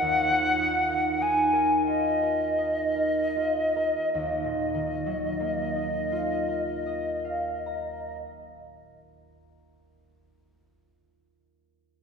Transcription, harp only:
Already playing: D#4 F4 F#4 A#4
0.02 D#2
0.30 F4
0.60 D#4
0.90 A#4
1.21 D#4
1.53 A#4
1.87 F4
2.22 A#4
2.58 D#4
2.96 A#4
3.36 F4
3.76 A#4
4.15 D#2
4.44 A#2
4.75 D#3
5.06 F#3
5.40 A#3
5.76 D#4
6.12 F4
6.48 A#4
6.86 D#5
7.25 F5
7.66 A#5

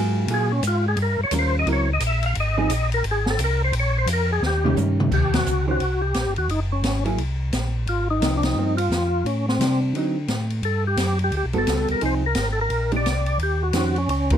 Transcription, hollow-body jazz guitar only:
Already playing: F#3 A#3 F4 G#4
0.30 F#3 A#3 F4 G#4
1.32 G3 C#4 F4 A#4
1.67 F#3 C4 E4 A#4
2.58 F3 C4 D#4 G#4
4.64 D#3 A#3 C#4 G4
5.67 D#3 C#4 G4 C5
7.05 F#3 A#3 E4 G#4
8.22 F3 A#3 C4
8.58 F3 A#3 C4
9.60 G3 C4 D4
9.95 D3 F#3 C4 D#4
11.53 G3 B3 F#4 A4
12.02 F3 C4 D#4 G#4
12.92 G#3 D4 G4
13.75 D#3 C#4 G4 C5
14.33 D#3 C#4 G4 C5

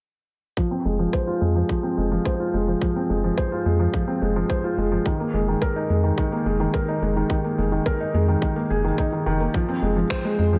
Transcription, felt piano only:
0.57 F3
0.71 C4
0.85 G#3
0.99 F3
1.13 C5
1.27 F4
1.41 G#3
1.55 F3
1.69 F3
1.83 C4
1.98 G#3
2.12 F3
2.25 C5
2.40 F4
2.54 G#3
2.68 F3
2.82 F3
2.96 C4
3.10 G#3
3.24 F3
3.38 C5
3.52 F4
3.66 G#3
3.80 F3
3.94 F3
4.08 C4
4.22 G#3
4.36 F3
4.50 C5
4.64 F4
4.78 G#3
4.92 F3
5.06 D#3
5.20 A#3
5.34 G#3
5.48 D#3
5.62 A#4
5.76 D#4
5.90 G#3
6.04 D#3
6.18 D#3
6.32 A#3
6.46 G#3
6.60 D#3
6.74 A#4
6.88 D#4
7.03 G#3
7.16 D#3
7.30 D#3
7.44 A#3
7.58 G#3
7.72 D#3
7.86 A#4
8.00 D#4
8.14 G#3
8.28 D#3
8.42 D#3
8.56 A#3
8.70 G#4
8.84 D#3
8.99 D#4
9.13 D#3
9.26 D#3
9.40 A#3
9.54 F3
9.69 C4
9.82 G#3
9.96 F3
10.10 C5
10.25 G#3
10.39 G#3
10.53 F3

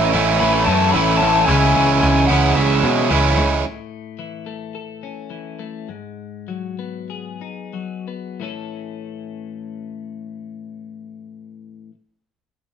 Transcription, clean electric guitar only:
Already playing: A2 E3 C#4
0.13 E3
0.42 A3
0.69 C#4
0.95 E3
1.22 C#4
1.50 C#3
1.77 E3
2.29 E3
2.57 G#3
3.10 E3
3.38 D#4
3.65 A2
4.19 E3
4.46 A3
4.75 A4
5.03 C#4
5.30 E3
5.59 A3
5.89 G#2
6.48 F#3
6.79 B3
7.10 G#4
7.41 D#4
7.73 F#3
8.08 B3
8.40 A2 E3 A3 C#4
8.44 A4

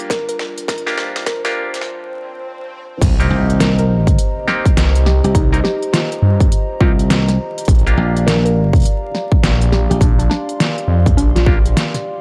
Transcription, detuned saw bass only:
3.01 C2
4.77 C2
5.35 C2
6.22 G2
7.68 A#1
9.43 A#1
10.01 A#1
10.88 F2
11.17 A#1
11.35 A#1

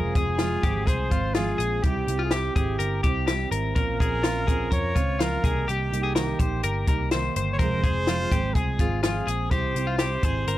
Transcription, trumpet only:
Already playing: G#4
0.87 C5
1.35 G#4
1.84 G4
2.25 G#4
2.34 G4
3.76 A#4
4.72 C#5
5.22 A#4
5.70 G4
6.16 G4
7.53 C#5
7.59 C5
8.54 G#4
9.03 G#4
9.50 C5
9.98 C5

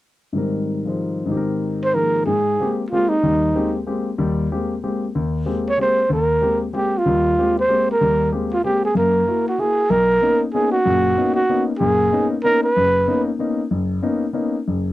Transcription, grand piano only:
0.33 G#2 D#3 G3 C4
0.38 A#4
0.85 F3 G#3 D#4 C5
1.26 G#2 D#3
1.31 C4 G4
1.37 A#4
1.94 D#3 F3 A#3 G#4
2.27 G#2
2.60 G#3 A#3 C4 G4
2.92 G#3 A#3 C4 G4
3.23 D#2 G3
3.55 G#3 A#3 C4 G4
3.87 G#3 A#3 C4 G4
4.18 D#2 G3
4.52 G#3 A#3 C4 G4
4.83 G#3 A#3 C4 G4
5.15 D#2
5.46 G#3 A#3 C4 G4
5.78 G#3 A#3 C4 G4
6.09 D#2
6.41 G#3 A#3 C4 G4
6.73 G#3 A#3 C4 G4
7.06 D#2 G3
7.38 G#3 A#3 C4 G4
7.68 G#3 A#3 C4 G4
8.01 D#2 G3
8.32 G#3 A#3 C4 G4
8.64 G#3 A#3 C4 G4
8.95 F#2 A#3
9.27 A#3 E4 F#4
9.58 A#3 E4 F#4
9.90 B1
10.22 A#3 B3 C#4 D#4
10.54 A#3 B3 C#4 D#4
10.85 F#1 A#2
11.17 A#3 B3 C#4 D#4
11.49 A#3 B3 C#4 D#4
11.80 F#1 A#2
12.13 A#3 B3 C#4 D#4
12.44 A#3 B3 C#4 D#4
12.77 F#1
13.08 A#3 B3 C#4 D#4
13.39 A#3 B3 C#4 D#4
13.71 F#1
14.02 A#3 B3 C#4 D#4
14.33 A#3 B3 C#4 D#4
14.68 F#1

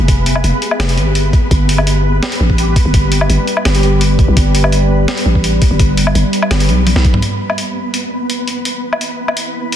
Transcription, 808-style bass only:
0.00 F1
0.44 F1
0.79 F1
0.98 G#1
1.07 G1
1.51 G1
2.40 A1
2.85 G1
3.29 G1
3.66 G1
4.28 B1
4.37 G1
5.26 A1
5.71 G1
6.15 G1
6.51 G1
6.69 B1
6.96 B1

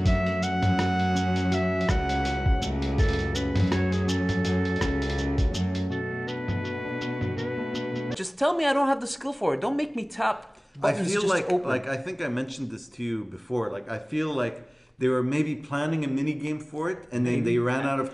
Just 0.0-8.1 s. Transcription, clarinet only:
0.06 E5
0.43 F#5
1.54 E5
1.90 F#5
2.99 A4
3.35 B4
3.72 C#5
3.93 G#4
4.10 A4
5.91 A4
6.28 B4
7.37 B4
8.11 D5

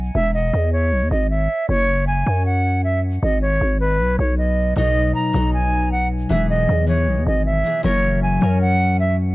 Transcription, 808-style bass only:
Already playing: B1
0.15 E1
0.53 E2
0.92 B1
1.02 E2
1.11 G#1
1.69 F#1
2.27 F#2
3.23 G#1
3.61 G#1
4.00 B1
4.19 B1
4.77 B1
5.34 B1
6.30 E1
6.69 E2
7.07 B1
7.18 E2
7.27 G#1
7.84 F#1
8.42 F#2

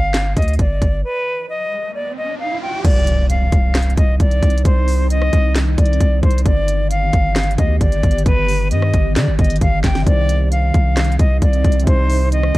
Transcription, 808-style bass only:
Already playing: G1
0.37 D2
0.59 G1
0.82 G1
2.85 C2
3.52 C2
3.98 C2
4.20 C2
4.43 C2
4.65 C2
5.33 C2
5.78 C2
6.00 C2
6.23 C2
6.46 G1
7.13 G1
7.58 D2
7.81 G1
8.03 G1
8.26 G1
8.71 G2
8.94 G1
9.16 D3
9.27 G1
9.39 G1
9.61 G1
9.84 G1
10.07 C2
10.74 C2
11.19 C2
11.42 C2
11.64 C2
11.87 C2

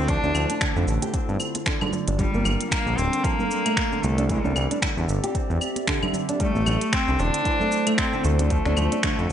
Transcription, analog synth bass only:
Already playing: D2
0.23 D2
0.35 D2
0.76 F2
0.87 A1
1.29 G2
2.08 G1
2.34 G1
2.45 G1
2.86 A#1
2.98 D1
4.03 C2
4.45 C2
4.56 C2
4.97 E2
5.08 G1
5.50 E2
6.55 A1
6.66 A1
7.08 C2
7.19 E1
8.25 D2
8.66 D2
8.77 D2
9.19 F2

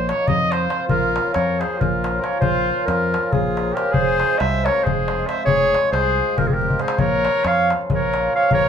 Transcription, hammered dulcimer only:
0.08 F#3 A#3 D#4 F#4
0.51 F3 A3 C4 F4
0.71 F3 A3 C4 F4
1.16 F3 A#3 C#4 F4
1.61 F3 A#3 C#4 F4
2.03 F3 A#3 C#4 F4
2.21 F3 A#3 C#4 F4
2.66 F3 A#3 C#4 F4
3.13 F3 A#3 C#4 F4
3.56 F3 A#3 C#4 F4
3.75 F3 A#3 C#4 F4
4.20 F3 G#3 C4 F4
4.65 F3 G#3 C4 F4
5.09 F3 G#3 C4 F4
5.28 F3 G#3 C4 F4
5.72 F3 G#3 C4 F4
6.18 F3 G#3 C4 F4
6.61 F3 G#3 C4 F4
6.80 F3 G#3 C4 F4
7.25 F3 A#3 C#4 F4
7.70 F3 A#3 C#4 F4
8.14 F3 A#3 C#4 F4
8.31 F3 A#3 C#4 F4

